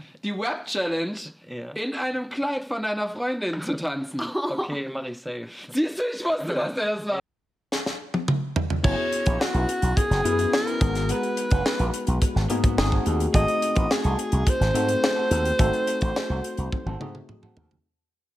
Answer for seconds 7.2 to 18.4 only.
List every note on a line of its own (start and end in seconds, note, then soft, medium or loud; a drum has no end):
7.72 snare medium
7.86 snare soft
8.14 high tom medium
8.28 mid tom medium
8.56 floor tom medium
8.70 floor tom medium
8.83 8.94 F#1 medium
8.83 9.64 B3 medium
8.83 9.65 C#4 medium
8.83 9.65 E4 medium
8.83 9.05 E4 medium
8.83 9.65 F#4 medium
8.83 9.65 G#4 medium
8.83 8.98 G#4 medium
8.83 8.97 B4 medium
8.83 9.42 C#5 loud
8.83 kick loud
8.83 crash medium
8.98 muted clean electric guitar stroke soft
9.12 muted clean electric guitar stroke soft
9.12 closed hi-hat medium
9.26 9.36 A#1 medium
9.26 9.39 E4 soft
9.26 9.39 G#4 medium
9.26 9.41 C#5 medium
9.26 kick medium
9.26 closed hi-hat soft
9.40 9.98 F#4 medium
9.40 muted clean electric guitar stroke soft
9.40 snare loud
9.54 9.64 B1 medium
9.54 9.67 E4 medium
9.54 9.68 G#4 medium
9.54 9.68 B4 medium
9.54 closed hi-hat soft
9.69 muted clean electric guitar stroke soft
9.69 closed hi-hat medium
9.82 9.92 B1 medium
9.82 muted clean electric guitar stroke soft
9.82 closed hi-hat soft
9.96 10.55 G#4 medium
9.96 muted clean electric guitar stroke soft
9.96 kick medium
9.96 closed hi-hat medium
10.10 10.20 F#1 medium
10.10 muted clean electric guitar stroke soft
10.10 snare soft
10.10 closed hi-hat soft
10.24 10.45 F#2 medium
10.24 10.79 B3 medium
10.24 10.81 C#4 medium
10.24 10.39 E4 medium
10.24 10.81 E4 medium
10.24 10.80 F#4 medium
10.24 10.32 G4 medium
10.24 10.39 G#4 medium
10.24 10.38 B4 medium
10.24 closed hi-hat medium
10.32 10.80 G#4 medium
10.39 10.52 E4 soft
10.39 10.53 G#4 medium
10.39 10.53 B4 medium
10.39 closed hi-hat medium
10.53 11.13 A#4 medium
10.53 muted clean electric guitar stroke soft
10.53 snare loud
10.67 10.80 E4 medium
10.67 10.82 G#4 medium
10.67 10.82 B4 medium
10.67 closed hi-hat soft
10.80 11.11 G#1 medium
10.80 11.71 G#3 medium
10.80 11.71 B3 medium
10.80 10.98 B3 medium
10.80 11.71 D#4 medium
10.80 11.71 F#4 medium
10.80 10.95 F#4 medium
10.80 11.71 G#4 medium
10.80 10.94 A#4 medium
10.80 kick loud
10.80 closed hi-hat medium
10.95 muted clean electric guitar stroke soft
10.95 snare soft
10.95 closed hi-hat soft
11.09 11.30 B3 medium
11.09 11.24 F#4 medium
11.09 11.22 A#4 medium
11.09 12.23 B4 medium
11.09 closed hi-hat medium
11.23 muted clean electric guitar stroke soft
11.23 closed hi-hat soft
11.37 muted clean electric guitar stroke soft
11.37 closed hi-hat medium
11.51 11.61 F#1 medium
11.51 11.64 B3 soft
11.51 11.65 F#4 soft
11.51 11.66 B4 medium
11.51 kick medium
11.51 closed hi-hat soft
11.66 snare loud
11.79 11.89 A#1 medium
11.79 11.92 B3 medium
11.79 11.93 F#4 medium
11.79 11.93 A#4 medium
11.79 closed hi-hat soft
11.93 muted clean electric guitar stroke soft
11.93 closed hi-hat medium
12.07 12.17 B1 medium
12.07 muted clean electric guitar stroke soft
12.07 closed hi-hat soft
12.21 muted clean electric guitar stroke soft
12.21 kick medium
12.21 closed hi-hat medium
12.35 12.45 G#1 medium
12.35 muted clean electric guitar stroke soft
12.35 snare soft
12.49 12.79 G#2 medium
12.49 12.78 A#3 medium
12.49 12.63 B3 medium
12.49 12.78 B3 medium
12.49 12.76 D#4 medium
12.49 12.62 F#4 medium
12.49 12.77 F#4 medium
12.49 12.77 G#4 medium
12.49 12.61 A#4 medium
12.49 closed hi-hat medium
12.62 12.76 B3 soft
12.62 12.76 F#4 soft
12.62 12.78 A#4 medium
12.62 kick medium
12.62 closed hi-hat medium
12.77 12.98 G#1 medium
12.77 13.23 A3 medium
12.77 13.23 C4 medium
12.77 13.23 D#4 medium
12.77 13.23 F#4 medium
12.77 13.23 G#4 medium
12.77 muted clean electric guitar stroke soft
12.77 snare loud
12.91 13.04 C4 medium
12.91 13.04 F#4 medium
12.91 13.05 A4 medium
12.91 kick medium
13.05 13.26 D#2 medium
13.05 13.22 C4 medium
13.05 13.19 F#4 medium
13.05 13.18 A4 medium
13.05 closed hi-hat medium
13.19 muted clean electric guitar stroke soft
13.19 closed hi-hat soft
13.33 13.44 G#1 loud
13.33 14.15 A3 medium
13.33 13.55 C4 medium
13.33 14.15 C4 medium
13.33 14.15 D#4 medium
13.33 13.47 F#4 medium
13.33 14.15 F#4 medium
13.33 14.15 G#4 medium
13.33 13.46 A4 medium
13.33 13.94 D#5 loud
13.33 kick loud
13.33 closed hi-hat medium
13.47 muted clean electric guitar stroke soft
13.47 closed hi-hat soft
13.61 muted clean electric guitar stroke soft
13.61 closed hi-hat medium
13.75 13.86 A1 medium
13.75 13.88 C4 soft
13.75 13.89 F#4 medium
13.75 13.90 C5 medium
13.75 kick medium
13.75 closed hi-hat soft
13.90 14.51 G#4 medium
13.90 muted clean electric guitar stroke soft
13.90 snare loud
14.04 14.14 C2 medium
14.04 14.17 C4 medium
14.04 14.18 F#4 medium
14.04 14.18 A4 medium
14.04 closed hi-hat soft
14.18 muted clean electric guitar stroke soft
14.18 closed hi-hat medium
14.32 14.42 C2 medium
14.32 muted clean electric guitar stroke soft
14.32 closed hi-hat soft
14.46 17.30 C5 loud
14.46 muted clean electric guitar stroke soft
14.46 kick medium
14.46 closed hi-hat medium
14.60 14.70 G#1 loud
14.60 muted clean electric guitar stroke soft
14.60 snare soft
14.60 closed hi-hat soft
14.74 14.94 G#2 loud
14.74 15.35 A3 medium
14.74 15.35 C4 medium
14.74 14.96 C4 medium
14.74 15.35 D#4 medium
14.74 15.36 F#4 medium
14.74 14.88 F#4 medium
14.74 15.36 A4 medium
14.74 14.87 A4 medium
14.74 closed hi-hat medium
14.88 muted clean electric guitar stroke soft
14.88 closed hi-hat medium
15.02 muted clean electric guitar stroke soft
15.02 snare loud
15.16 15.29 C4 medium
15.16 15.30 F#4 medium
15.16 15.31 A4 medium
15.31 15.51 D#2 medium
15.31 15.48 C4 medium
15.31 15.45 F#4 medium
15.31 15.44 A4 medium
15.31 closed hi-hat medium
15.45 muted clean electric guitar stroke medium
15.45 closed hi-hat medium
15.59 15.69 G#1 loud
15.59 16.40 A3 medium
15.59 15.80 C4 medium
15.59 16.41 C4 medium
15.59 16.41 D#4 medium
15.59 15.73 F#4 medium
15.59 16.41 F#4 medium
15.59 16.41 A4 medium
15.59 15.72 A4 loud
15.59 kick loud
15.59 closed hi-hat medium
15.73 muted clean electric guitar stroke soft
15.73 closed hi-hat soft
15.87 muted clean electric guitar stroke soft
15.87 closed hi-hat medium
16.01 16.12 A1 medium
16.01 16.15 C4 medium
16.01 16.15 F#4 medium
16.01 16.16 C5 medium
16.01 kick medium
16.01 closed hi-hat soft
16.16 muted clean electric guitar stroke soft
16.16 snare loud
16.29 16.40 C2 medium
16.29 16.43 C4 medium
16.29 16.44 F#4 medium
16.29 16.44 A4 medium
16.44 muted clean electric guitar stroke soft
16.44 closed hi-hat medium
16.57 16.68 C2 medium
16.57 muted clean electric guitar stroke soft
16.57 closed hi-hat medium
16.72 muted clean electric guitar stroke soft
16.72 kick medium
16.72 high tom medium
16.86 16.96 G#1 medium
16.86 16.99 C4 medium
16.86 17.00 F#4 medium
16.86 17.01 A4 medium
16.86 high tom soft
17.00 17.20 G#2 loud
17.00 17.61 A3 medium
17.00 17.17 C4 medium
17.00 17.61 C4 medium
17.00 17.61 D#4 medium
17.00 17.62 F#4 medium
17.00 17.15 F#4 medium
17.00 17.62 G#4 medium
17.00 17.14 A4 medium
17.00 mid tom medium
17.15 muted clean electric guitar stroke soft
17.15 mid tom medium
17.29 muted clean electric guitar stroke soft
17.29 mid tom medium
17.42 17.55 C4 medium
17.42 17.56 F#4 medium
17.42 17.57 A4 medium
17.42 mid tom medium
17.56 17.77 D#2 medium
17.56 17.73 C4 medium
17.56 17.71 F#4 medium
17.56 17.70 A4 medium
17.56 floor tom medium
17.71 muted clean electric guitar stroke soft
17.71 floor tom medium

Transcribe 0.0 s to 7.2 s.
die Web-Challenge Ja. in einem Kleid von deiner Freundin zu tanzen? Okay, mache ich safe. Siehst du, ich wusste, dass der das war.